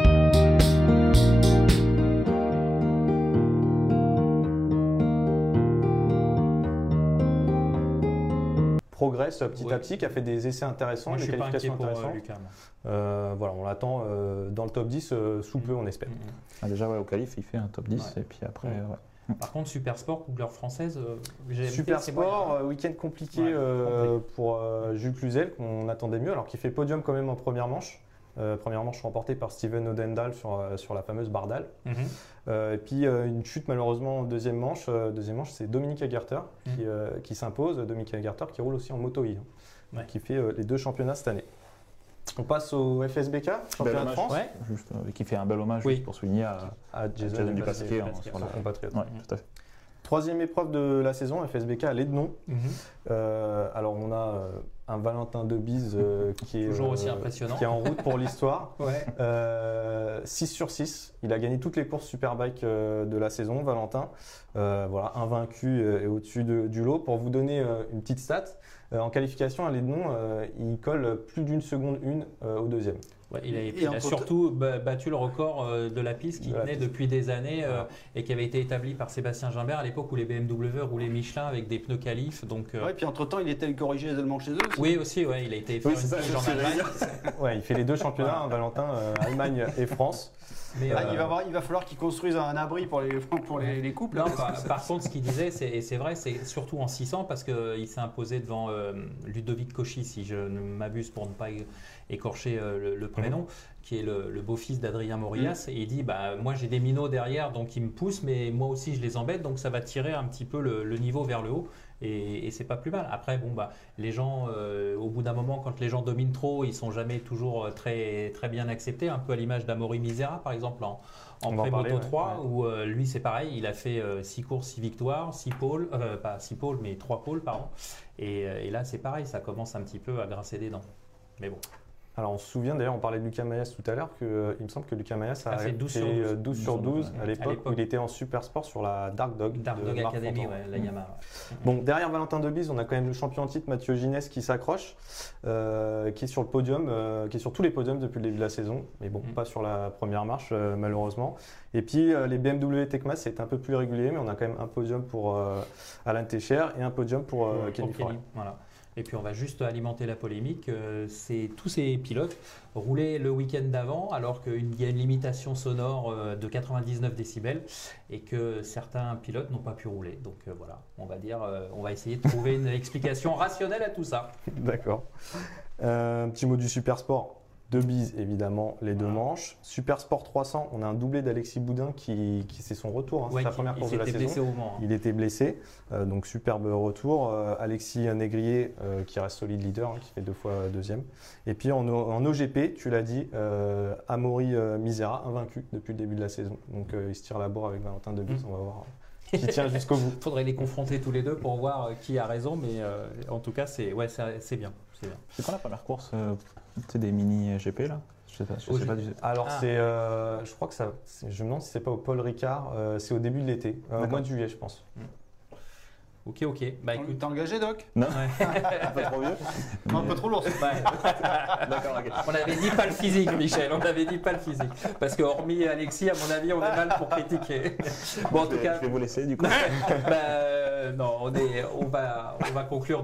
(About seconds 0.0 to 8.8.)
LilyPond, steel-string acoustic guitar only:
\new Staff \with { instrumentName = "Steel-string acoustic guitar" } { \time 4/4 \key ees \major \tempo 4 = 109 << { r8 g'8 ees'8 bes8 ees'8 g'4 ees'8 | <ees bes ees' g'>4 bes8 g'4 g'8 bes4 | r4 bes8 g'4 g'8 bes4 | r4 c'8 g'4 aes'8 c'4 | } \\ { ees,4 ees4 bes,4 ees4 | ees,8 ees4. bes,4. ees8 | ees,8 ees4. bes,4. ees8 | ees,8 ees4. ees,4. ees8 | } >> }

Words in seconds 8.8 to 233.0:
progresse petit Ouais. à petit, qui a fait des essais intéressants, Moi, des qualifications pour euh, intéressantes. Euh, voilà, on l'attend euh, dans le top 10 euh, sous peu, on espère. Mm, mm. Ah, déjà, ouais, au qualif, il fait un top 10, Ouais. et puis après, Ouais. ouais. Par contre, Super Sport, couleur française, Super Sport, euh, week-end compliqué Ouais, euh, pour euh, Jules Cluzel, qu'on attendait mieux, alors qu'il fait podium quand même en première manche. Euh, première manche remportée par Steven Odendal sur, euh, sur la fameuse Bardal. Mhm. Euh, et puis euh, une chute malheureusement en deuxième manche. Euh, deuxième manche, c'est Dominique Agarter qui, Mhm. euh, qui s'impose. Dominique Agarter qui roule aussi en Moto I, hein, Ouais. qui fait euh, les deux championnats cette année. On passe au FSBK, championnat de. France, Ouais. Juste, euh, qui fait un bel hommage Oui. juste pour souligner à, à Jason, Jason hein, Dupasquier, sur son compatriote. Ouais, tout à fait. Troisième épreuve de la saison, FSBK à Lednon. Mhm. Euh, alors on a euh, un Valentin Debise euh, qui est Toujours aussi impressionnant. qui est en route pour l'histoire. Ouais. Euh, 6 sur 6. Il a gagné toutes les courses Superbike de la saison, Valentin. Voilà, invaincu et au-dessus de- du lot. Pour vous donner une petite stat, en qualification à Lednon, il colle plus d'une seconde une au deuxième. Ouais, il a, Et il a entre- surtout ba- battu le record euh, de la piste qui De tenait piste. depuis des années euh, et qui avait été établi par Sébastien Gimbert à l'époque où les BMW roulaient Michelin avec des pneus qualif. Donc, euh, Ouais, puis entre temps, il était corrigé les Allemands chez eux. aussi. oui, aussi, ouais, il a été faire Oui, une ça, en Allemagne. Ouais, il fait les deux championnats, hein, Valentin, euh, Allemagne et France. Mais, Ah, euh, il, va voir- il va falloir qu'ils construisent un abri pour les, pour les, les couples. Non, par, contre, ce qu'il disait, c'est, et c'est vrai, c'est surtout en 600 parce qu'il s'est imposé devant euh, Ludovic Cauchy, si je ne m'abuse pour ne pas écorcher euh, le, le prénom, qui est le, le beau-fils d'Adrien Morillas. Et il dit bah, Moi, j'ai des minots derrière, donc ils me poussent, mais moi aussi, je les embête, donc ça va tirer un petit peu le, le niveau vers le haut. Et, et c'est pas plus mal. Après, bon, bah, les gens, euh, au bout d'un moment, quand les gens dominent trop, ils sont jamais toujours euh, très, très bien acceptés, un peu à l'image d'Amaury Misera, par exemple, en, en pré-moto parler, ouais. 3, où euh, lui, c'est pareil, il a fait 6 courses, 6 victoires, 6 pôles, euh, pas 6 pôles, mais 3 pôles, pardon. Et, euh, et là, c'est pareil, ça commence un petit peu à grincer des dents. Mais bon, Alors on se souvient d'ailleurs, on parlait de Lucas Mayas tout à l'heure, que, euh, il me semble que Lucas Mayas a Ah, c'est 12 sur fait, 12. euh, 12 sur 12 ouais. à l'époque où il était en super sport sur la Dark Dog. Dark de Dog Marc Academy, ouais, la Yamaha. ouais. Bon, derrière Valentin Debise, on a quand même le champion en titre Mathieu Ginès qui s'accroche, euh, qui est sur le podium, euh, qui est sur tous les podiums depuis le début de la saison, mais bon, Mm. pas sur la première marche euh, malheureusement. Et puis euh, les BMW Tecma, c'est un peu plus régulier, mais on a quand même un podium pour euh, Alain Techer et un podium pour, euh, Pour Kenny Kenny, Forêt. voilà. Et puis on va juste alimenter la polémique. euh, tous ces pilotes roulaient le week-end d'avant alors qu'il y a une limitation sonore euh, de 99 décibels et que certains pilotes n'ont pas pu rouler. Donc euh, voilà, on va dire, on va essayer de trouver une explication rationnelle à tout ça. D'accord. Un petit mot du Super Sport. Deux bises, évidemment, les deux manches. Super Sport 300, on a un doublé d'Alexis Boudin qui, qui c'est son retour. hein, c'est sa première il course de la saison. blessé au Mans. hein. Il était blessé, euh, donc superbe retour. Euh, Alexis Négrier euh, qui reste solide leader, hein, qui fait deux fois deuxième. Et puis en, OGP, tu l'as dit, euh, Amaury euh, Misera, invaincu depuis le début de la saison. Donc euh, il se tire la bourre avec Valentin Debus, Mm. on va voir qui tient jusqu'au bout. Faudrait les confronter tous les deux pour voir euh, qui a raison, mais euh, en tout cas, c'est ouais, c'est c'est bien. C'est quand la première course euh, des mini GP là? Je sais pas. Je sais pas du... Alors Ah. c'est, euh, je crois que ça, je me demande si c'est pas au Paul Ricard, euh, c'est au début de l'été, euh, au mois de juillet je pense. Ok, ok. Bah écoute, T'es engagé, Doc? Non, ouais. pas trop vieux. Un peu trop lourd. Ouais. D'accord, ok. On avait dit pas le physique, Michel. On avait dit pas le physique. Parce que hormis Alexis, à mon avis, on est mal pour critiquer. Bon, en tout vais- cas, je vais vous laisser du coup. bah, euh, non, on, va, on va conclure.